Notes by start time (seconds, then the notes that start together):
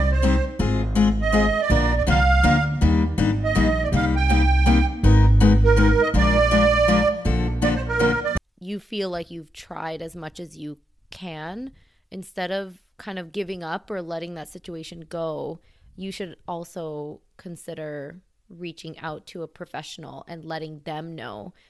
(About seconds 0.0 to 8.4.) Already playing: C2 D5
0.12 C5
0.22 C3 G3 C4 D#4 G4
0.59 G#1 G#3 C4 F4 G#4
0.95 G#3 C4 F4 G#4
1.22 D#5
1.32 G#3 C4 F4 G#4
1.61 D5
1.70 A#1 D3 F3 A#3 D4 A#4
1.98 D5
2.07 C2 D3 F3 A#3 D4 A#4 F5
2.43 D2 D3 F3 A#3 D4 A#4
2.81 D#2 D#3 G3 A#3 D4 G4
3.18 G#1 D#3 G3 A#3 D4 G4
3.44 D#5
3.55 A#1 D#3 G3 A#3 D4 G4
3.83 D5
3.92 C2 C3 G3 A#3 D#4 G4 F5
4.16 G5
4.29 C3 G3 A#3 D#4 G4
4.66 C3 G3 A#3 D#4 G4
5.03 G#1 D#3 G#3 B3 D#4 A#4
5.40 D#3 G#3 B3 D#4 A#4
5.64 A#4
5.76 D#3 G#3 B3 D#4 A#4
6.02 D#5
6.14 A#1 F3 G#3 D4 F4 A#4 D5
6.51 F3 G#3 D4 F4 A#4
6.88 F3 G#3 D4 F4 A#4
7.25 A#1 D3 F3 A#3 D4 A4
7.62 D3 F3 A#3 D4 A4 D5
7.76 C5
7.88 A#4
7.99 D3 F3 A#3 D4 A4
8.24 D5